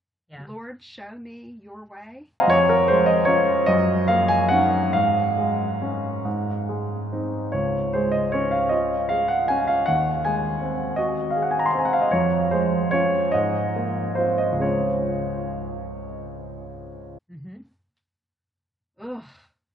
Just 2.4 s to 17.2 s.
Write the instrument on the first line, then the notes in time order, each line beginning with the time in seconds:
grand piano
Already playing: C4 F#4 G#4 D#5 F5 F#5 G#5 A#5 C6
2.42 D#5
2.47 F2 C#5
2.69 A#4
2.88 G#3 C5
3.06 D#5
3.25 C#4 F4 C#5
3.66 F#2 D#5
4.08 A#3 F5
4.28 G#5
4.49 C#4 D#4 F#5
4.93 G#2 F5
5.38 G#3
5.82 C#4
6.25 G#2
6.69 G#3
7.12 C4 D#4
7.52 C#2 C#5
7.93 G#3 C5
8.12 D#5
8.32 C#4 C#5
8.51 F5
8.69 F4 D#5
9.09 G#4 F5
9.28 F#5
9.48 C#4 G#5
9.67 F5
9.86 D#2 F#5
10.25 G#3 G#5
10.62 C4
10.96 F#4 D#5
11.30 F5
11.36 G#4
11.42 F#5
11.51 G#5
11.59 A#5
11.66 C6
11.71 C4 A#5
11.79 G#5
11.85 F#5
11.93 F5
12.01 D#5
12.11 F2 C#5
12.51 G#3 C5
12.91 C#4 F4 C#5
13.32 G#2 D#5
13.76 A#3
14.15 C4 F4 C5
14.38 D#5
14.52 C#2
14.60 G#3 C#4 F4 C#5